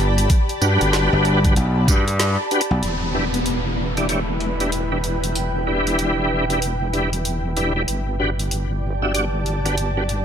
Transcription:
Already playing: G1 G4 D5 A5 B5
0.18 closed hi-hat
0.30 kick, closed hi-hat
0.49 closed hi-hat
0.61 G2 D4 F#4 G4 B4, tambourine
0.81 G1, cross-stick, closed hi-hat
0.93 snare, closed hi-hat
1.13 G1
1.25 closed hi-hat
1.44 D4 F#4 G4 B4, kick, closed hi-hat
1.56 B1, closed hi-hat
1.88 G2 D4 F#4 G4 B4, kick, closed hi-hat, tambourine
2.08 cross-stick, closed hi-hat
2.20 snare, closed hi-hat
2.51 D4 F#4 G4 B4, closed hi-hat
2.61 closed hi-hat
2.71 B1
2.83 E1 E4, closed hi-hat, downlifter
3.09 B4
3.14 D4 E4 G4 B4
3.34 closed hi-hat
3.46 closed hi-hat
3.92 G5
3.97 D4 E4 G4 D5, closed hi-hat
4.09 D4 E4 G4 C#5, closed hi-hat
4.40 closed hi-hat
4.60 D4 E4 G4 B4, closed hi-hat
4.72 closed hi-hat
4.92 D4 E4 G4 B4
5.04 closed hi-hat
5.24 closed hi-hat
5.35 closed hi-hat
5.67 D4 E4 G4 B4
5.87 closed hi-hat
5.99 closed hi-hat
6.49 D4 E4 G4 B4, closed hi-hat
6.62 closed hi-hat
6.93 D4 E4 G4 B4, closed hi-hat
7.13 closed hi-hat
7.25 closed hi-hat
7.57 D4 E4 G4 B4, closed hi-hat
7.76 D4 E4 G4 B4
7.88 G1 G4, closed hi-hat
8.07 D5
8.20 D4 F#4 G4 B4
8.39 closed hi-hat
8.51 closed hi-hat
8.65 A5
9.02 D4 F#4 G4 E5
9.14 D4 F#4 G4 D5, closed hi-hat
9.46 closed hi-hat
9.65 D4 F#4 G4 B4, closed hi-hat
9.78 closed hi-hat
9.97 D4 F#4 G4 B4
10.09 closed hi-hat
10.17 B5

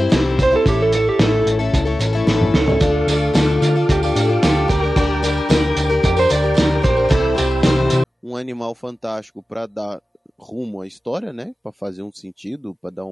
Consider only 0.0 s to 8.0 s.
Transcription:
0.00 G3 C4 E4 C5
0.09 C2 C3 E3 G3 C4 E4 C5, snare, closed hi-hat
0.39 G3 C4 E4 C5, kick, closed hi-hat
0.51 G3 C4 E4 C5
0.56 A4
0.66 A1 A2 E3 A3 C#4 E4 G4 A4, kick, closed hi-hat
0.82 A4
0.93 A3 C#4 E4 A4, closed hi-hat
0.97 A4
1.09 G4
1.19 A1 A2 E3 A3 C#4 E4 A4, snare, closed hi-hat
1.23 A4
1.46 A1, closed hi-hat
1.59 A3 C#4 E4 A4
1.74 C#2, kick, closed hi-hat
1.85 A3 C#4 E4 A4
1.99 A1 A3 C#4 E4 A4, closed hi-hat
2.13 A3 C#4 E4 A4
2.27 A1 A2 E3 A3 C#4 E4 A4, snare
2.41 mid tom
2.54 C#2 A3 C#4 E4 A4, snare
2.66 A3 C#4 E4 A4, floor tom
2.80 D2 D3 A3 D4 F4 A4, kick, closed hi-hat
2.84 A4 F5 D6
3.07 D2 A3 D4 F4, closed hi-hat, tambourine
3.11 A4
3.33 D2 D3 A3 D4 F4 A4, snare, closed hi-hat, tambourine
3.49 tambourine
3.62 D3 F4, closed hi-hat, tambourine
3.75 D4 F4 A4, tambourine
3.89 D2 G4, kick, closed hi-hat, tambourine
4.03 D4 F4 G4 A4, tambourine
4.15 A2 A3 D4 F4 A4, closed hi-hat, tambourine
4.28 D4 F4 A4
4.42 D2 D3 A3 D4 F4 G4 A4, snare, closed hi-hat, tambourine
4.68 D2 G3 D4 G4 A#4 G5 D6, kick, closed hi-hat
4.82 D4 G4 A#4
4.96 D2 D3 G3 D4 G4 A#4, kick, closed hi-hat
5.22 G3 D4 G4 A#4, closed hi-hat, tambourine
5.37 tambourine
5.49 D2 D3 G3 D4 G4 A#4, snare, closed hi-hat, tambourine
5.76 D2, closed hi-hat, tambourine
5.89 D4 G4 A#4, tambourine
6.03 F2 G4, kick, closed hi-hat, tambourine
6.17 D4 G4 A#4 C5, tambourine
6.29 D2 G3 D4 G4 A#4 D5, closed hi-hat, tambourine
6.42 D4 G4 A#4
6.54 D2 D3 G3 D4 G4 A#4, snare, closed hi-hat, tambourine
6.71 tambourine
6.82 A#1 G3 D4 G4 A#4 C5, kick, closed hi-hat
6.96 D4 G4 A#4
7.09 C2 C3 E3 G3 C4 E4 A4 C5 E6, kick, closed hi-hat
7.35 G3 C4 E4 G4 C5, closed hi-hat, tambourine
7.39 C2
7.51 tambourine
7.63 C2 C3 E3 G3 C4 C5, snare, closed hi-hat, tambourine
7.67 E4
7.77 tambourine
7.90 C3, closed hi-hat, tambourine

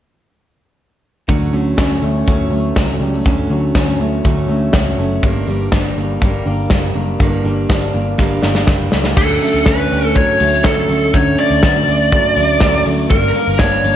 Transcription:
1.28 D2 D3 F#3 A3 C#4, kick, closed hi-hat
1.53 D2 F#3 A3 C#4
1.77 D2 D3 F#3 A3 C#4, kick, snare, closed hi-hat
2.01 D2 F#3 A3 C#4
2.26 D2 D3 F#3 A3 C#4, kick, closed hi-hat
2.50 D2 F#3 A3 C#4
2.75 C#2 D3 F#3 A3 C#4, kick, snare, closed hi-hat
2.99 C#2 F#3 G3 A3 C#4
3.14 A3
3.25 D2 D3 F#3 A3 C#4, kick, closed hi-hat
3.50 D2 F#3 A3 C#4
3.74 D2 D3 F#3 A3 C#4, kick, snare, closed hi-hat
4.00 D2 F#3 A3 C#4
4.24 D2 D3 F#3 A3 C#4, kick, closed hi-hat
4.48 D2 F#3 A3 C#4
4.73 C#2 D3 F#3 A3 C#4, kick, snare, closed hi-hat
4.98 F#1 F#3 A3 C#4
5.22 G1 G2 D3 G3 A#3 D4, kick, closed hi-hat
5.47 G1 G3 A#3 D4
5.72 G1 D3 G3 A#3, kick, snare, closed hi-hat
5.76 D4
5.96 G1 G3 A#3 D4
6.21 G1 G2 D3 G3 A#3 D4, kick, closed hi-hat
6.45 G1 G3 A#3 D4
6.70 F#1 D3 G3 A#3 D4, kick, snare, closed hi-hat
6.95 F#1 G3 A#3 D4
7.20 G1 G2 D3 G3 A#3 D4, kick, closed hi-hat
7.44 G1 G3 A#3 D4
7.69 G1 D3 G3 A#3 D4, kick, snare, closed hi-hat
7.93 G1 G3 A#3 D4
8.18 G1 G2 D3 G3 A#3 D4, kick, snare
8.42 G1 G3 A#3 D4, snare
8.55 snare
8.67 F#1 D3 G3 A#3 D4, kick, snare
8.91 C#2 G3 A#3 D4, snare
9.04 snare
9.16 D2 D3 F#3 A3 C#4 A4, kick, crash
9.41 F#3 A3 C#4, open hi-hat
9.54 D2
9.65 D2 D3 F#3 A3 C#4 B4, kick, snare, closed hi-hat
9.89 D2 F#3 G3 A3 C#4, open hi-hat
10.04 A3
10.14 D3 F#3 A3 C#4 C#5, kick, closed hi-hat
10.38 D2 F#3 A3 C#4, open hi-hat
10.63 D2 D3 F#3 A3 C#4 A4, kick, snare, closed hi-hat
10.88 D2 F#3 A3 C#4, open hi-hat
11.14 D2 D3 F#3 A3 C#4 C#5, kick, closed hi-hat
11.38 F#3 A3 C#4 D5, open hi-hat
11.50 D2
11.63 D2 D3 F#3 A3 B3 C#4, kick, snare, closed hi-hat
11.87 D2 F#3 A3 C#4, open hi-hat
12.11 D3 F#3 A3 C#4, kick, closed hi-hat
12.36 D2 F#3 A3 C#4, open hi-hat
12.60 D2 D3 F#3 A3 C#4, kick, snare, closed hi-hat
12.85 D2 F#3 A3 C#4, open hi-hat
13.09 G1 G2 D3 G3 A#3 D4 A#4, kick, closed hi-hat
13.35 G3 A#3 D4, open hi-hat
13.48 G1
13.59 G2 D3 G3 A#3 D4 C#5, kick, snare, closed hi-hat
13.84 G1 G3 A#3 D4, open hi-hat

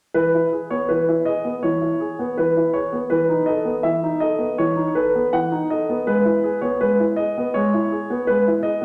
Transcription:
0.14 E3 B4
0.35 E4
0.52 G#4
0.70 B3 C#5
0.89 E3 B4
1.09 E4
1.25 G#4 D#5
1.45 B3
1.63 E3 C#5
1.81 E4
2.00 G#4
2.19 B3
2.37 E3 B4
2.57 E4
2.74 G#4 C#5
2.93 B3
3.10 E3 B4
3.29 D#4
3.46 A4 D#5
3.65 B3
3.83 E3 E5
4.03 D#4
4.20 A4 D#5
4.38 B3
4.58 E3 C#5
4.76 D#4
4.95 A4 B4
5.15 B3
5.33 E3 F#5
5.52 D#4
5.70 A4 D#5
5.89 B3
6.07 G#3 B4
6.25 E4
6.44 G#4
6.61 B3 C#5
6.81 G#3 B4
7.00 E4
7.16 G#4 D#5
7.37 B3
7.54 G#3 C#5
7.74 E4
7.92 G#4
8.10 B3
8.27 G#3 B4
8.47 E4
8.63 G#4 D#5

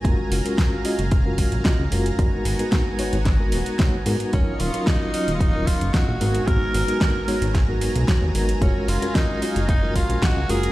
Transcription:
Already playing: F#3 G#5 A#5
0.04 F#1 G#3 C#4 F4 F#4 A#4 F5, kick, closed hi-hat
0.31 F#1, open hi-hat
0.44 G#3 C#4 F4 F#4 A#4, closed hi-hat
0.58 kick, snare, closed hi-hat
0.84 G#3 C#4 F4 F#4 D#5, open hi-hat
0.99 F#1, closed hi-hat
1.11 kick, closed hi-hat
1.25 G#3 C#4 F4 F#4 A#4
1.38 kick, open hi-hat
1.52 A#1, closed hi-hat
1.65 G#3 C#4 F4 F#4 D#5, kick, snare, closed hi-hat
1.79 C#2
1.91 F#1 G#3 C#4 F4 F#4 A#4, open hi-hat
2.06 closed hi-hat
2.18 G#1 G#3 B3 D#4 F#4 A#4 G#5, kick, closed hi-hat
2.45 G#1, open hi-hat
2.59 G#3 B3 D#4 F#4 A#4, closed hi-hat
2.72 kick, snare, closed hi-hat
2.98 G#1 G#3 B3 D#4 F#4 C#5, open hi-hat
3.13 G#1, closed hi-hat
3.25 kick, snare, closed hi-hat
3.39 G#3 B3 D#4 F#4 A#4
3.52 D#1, open hi-hat
3.66 closed hi-hat
3.79 G#3 B3 D#4 F#4 C#5, kick, snare, closed hi-hat
4.06 G#2 G#3 B3 D#4 F#4 A#4, open hi-hat
4.20 closed hi-hat
4.32 D#1 F#3 C#4 D#5 F5 C#6, kick, closed hi-hat
4.60 D#1 F4, open hi-hat
4.74 F#3 C#4 D#4 F4 A#4, closed hi-hat
4.87 D#4, kick, snare, closed hi-hat
5.14 F#3 C#4 D#4 F4 D#5, open hi-hat
5.28 D#1, closed hi-hat
5.35 F4
5.40 D#4, kick, closed hi-hat
5.54 F#3 C#4 D#4 F4 A#4
5.67 F4, kick, open hi-hat
5.81 F#1, closed hi-hat
5.93 F#3 C#4 D#4 F4 F#4 D#5, kick, snare, closed hi-hat
6.08 A#1
6.20 G#1 G#3 B3 D#4 F#4 A#4 G#5 A#5, open hi-hat
6.35 closed hi-hat
6.47 G#1 G#3 B3 D#4 F#4 A#4, kick, closed hi-hat
6.74 G#1, open hi-hat
6.87 G#3 B3 D#4 F#4 A#4, closed hi-hat
7.01 kick, snare, closed hi-hat
7.27 G#1 G#3 B3 D#4 F#4 C#5, open hi-hat
7.42 G#1, closed hi-hat
7.55 kick, snare, closed hi-hat
7.68 G#3 B3 D#4 F#4 A#4
7.81 open hi-hat
7.95 B1, closed hi-hat
8.07 G#3 B3 D#4 F#4 C#5, kick, snare, closed hi-hat
8.22 D#2
8.34 G#1 G#3 B3 D#4 F#4 A#4, open hi-hat
8.49 closed hi-hat
8.61 F#1 G#3 C#4 F4 F#4 A#4 F5, kick, closed hi-hat
8.88 F#1 F4, open hi-hat
9.02 G#3 C#4 F4 F#4 A#4, closed hi-hat
9.15 D#4, kick, snare, closed hi-hat
9.41 G#3 C#4 F4 F#4 D#5, open hi-hat
9.56 F#1, closed hi-hat
9.69 D#4, kick, closed hi-hat
9.82 G#3 C#4 F4 F#4 A#4
9.96 F4, kick, open hi-hat
10.09 A#1, closed hi-hat
10.22 G#3 C#4 F4 F#4 D#5, kick, snare, closed hi-hat
10.36 C#2
10.49 F#1 G#3 C#4 F4 F#4 G#4 A#4, open hi-hat
10.63 closed hi-hat

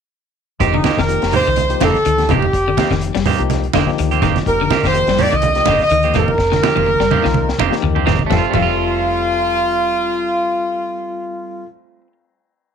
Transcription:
0.60 F1 D#3 F3 A#3 C4 D#4 G4, muted clean electric guitar stroke, kick, closed hi-hat, low conga
0.74 D3, high conga
0.84 D#3 A#3 C4 G4, kick, snare, closed hi-hat, high conga
0.97 F1 D#3 A#4, kick, snare, closed hi-hat
1.08 F3 A#3 D#4 G4, closed hi-hat
1.22 F1, snare, closed hi-hat
1.32 D#3 A#3 C4 G4, open hi-hat, high conga, low conga
1.36 C5
1.45 C2 D#3, closed hi-hat
1.56 closed hi-hat, high conga
1.69 F3 A#3 D#4 G4, closed hi-hat
1.80 F1 D3 D#3 A#3 C4 G4 A4, kick, snare, closed hi-hat, high conga, low conga
1.94 kick, snare, closed hi-hat
2.05 D2 D#3, closed hi-hat
2.17 F3 A#3 D#4 G4, snare, closed hi-hat
2.29 F1 C3 D#3 A#3 C4 G4, kick, closed hi-hat, high conga, low conga
2.33 G4
2.42 high conga
2.53 F1, kick, closed hi-hat
2.68 D3
2.77 D#3 F3 A#3 C4 D#4 G4, kick, snare, closed hi-hat, high conga
2.90 F1 D#3, kick, snare, closed hi-hat
3.01 closed hi-hat
3.15 F1 G3, snare, closed hi-hat
3.26 D#3 A#3 C4 G4, open hi-hat, high conga, low conga
3.38 C2 F3 A#3 D#4 G4, closed hi-hat
3.50 snare, closed hi-hat, high conga
3.64 closed hi-hat
3.73 F1 D3 D#3 A#3 C4 G4, kick, snare, closed hi-hat, high conga
3.87 F3 A#3 D#4 G4, kick, snare
3.98 D2 D#3, closed hi-hat
4.11 A#3 C4 G4, closed hi-hat
4.21 F1 D#3 A#3 C4 G4, kick, snare, closed hi-hat, low conga
4.36 snare, closed hi-hat, high conga
4.46 F1 F3 A#3 D#4 G4 A#4, kick, closed hi-hat
4.61 D3
4.70 D#3 A#3 C4 G4, kick, snare, closed hi-hat, high conga
4.83 F1 D#3 A#3 C4 G4 C5, kick, snare, closed hi-hat
4.94 F3 A#3 D#4 G4, closed hi-hat
5.07 F1 G3, snare, closed hi-hat
5.18 D#3 A#3 C4 G4 D5, open hi-hat, high conga, low conga
5.31 C2 D#3 D#5, closed hi-hat
5.42 closed hi-hat, high conga
5.55 F3 A#3 D#4 G4, snare, closed hi-hat
5.65 F1 D3 A#3 C4 G4, muted clean electric guitar stroke, kick, snare, closed hi-hat, high conga, low conga
5.79 D#5, kick, snare, closed hi-hat
5.90 D2 D#3, closed hi-hat
6.03 F3 A#3 C4 D#4 G4, closed hi-hat
6.14 F1 D#3 A#3 C4 G4, kick, snare, closed hi-hat, high conga, low conga
6.18 A#4
6.28 high conga
6.38 F1, kick, snare
6.52 D3, snare, high conga
6.62 D#3 F3 A#3 D#4 G4, muted clean electric guitar stroke, snare, high conga
6.75 F1 D#3 A#3 C4 G4, high tom, high conga
6.86 mid tom
7.00 F1 G3, snare
7.11 D#3 A#3 C4 G4, mid tom, high conga, low conga
7.23 C2 D#3 F3 A#3 D#4 F4, snare
7.34 kick, high conga
7.49 snare
7.58 F1 D#3 A#3 C4 G4, muted clean electric guitar stroke, kick, high conga
7.69 F3 A#3 D#4 G4, snare
7.83 D2 D#3, floor tom
7.95 A#3 C4 G4, floor tom
8.05 F1 D#3 A#3 C4 G4, snare, low conga
8.19 kick, high conga
8.26 G3 A3 C4 F4
8.30 F1 F3 C4 F4 A4, kick, snare, low conga
8.38 F4
8.50 G3 A3 C4 F4, low conga
8.54 F1 F3 C4 F4 A4, kick, crash
8.62 F4

